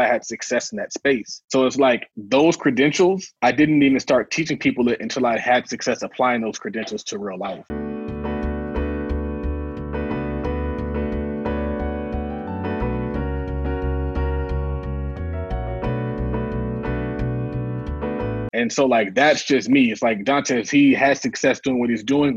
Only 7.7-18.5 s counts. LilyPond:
<<
  \new Staff \with { instrumentName = "Grand piano" } { \time 4/4 \key d \major \tempo 4 = 89 << { r1 | r4 \tuplet 3/2 { r8. cis''16 d''8 } fis''8 fis''16 g''16 \tuplet 3/2 { a''8 a''8 b''8 } | r2. <fis' cis''>16 <ais' e''>16 <cis'' fis''>16 <fis' cis''>16~ | <fis' cis''>16 r2. r8. | } \\ { <a b d' fis' b'>8 r16 <a b d' fis' b'>8 r16 <a b d' fis' b'>4~ <a b d' fis' b'>16 r8 <a b d' fis' b'>16 <a b d' fis' b'>8 | <a b d' fis' b'>8 r16 <a b d' fis' b'>8 r16 <a b d' fis' b'>4~ <a b d' fis' b'>16 r8 <a b d' fis' b'>16 <a b d' fis' b'>8 | <cis' fis' ais'>8 r16 <cis' fis' ais'>8 r16 <cis' fis' ais'>4~ <cis' fis' ais'>16 r4 r16 | <a b d' fis' b'>8 r16 <a b d' fis' b'>8 r16 <a b d' fis' b'>4~ <a b d' fis' b'>16 r8 <a b d' fis' b'>16 <a b d' fis' b'>8 | } >> }
  \new Staff \with { instrumentName = "Upright bass" } { \clef bass \time 4/4 \key d \major d,8 d,8 d,8 d,8 d,8 d,8 d,8 cis,8 | d,8 d,8 d,8 d,8 d,8 d,8 fis,8 b,,8 | cis,8 cis,8 cis,8 cis,8 cis,8 cis,8 e,8 ais,,8 | b,,8 b,,8 b,,8 b,,8 b,,8 b,,8 d,8 a,,8 | }
>>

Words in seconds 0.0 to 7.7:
I had success in that space. So it's like those credentials, I didn't even start teaching people it until I had success applying those credentials to real life.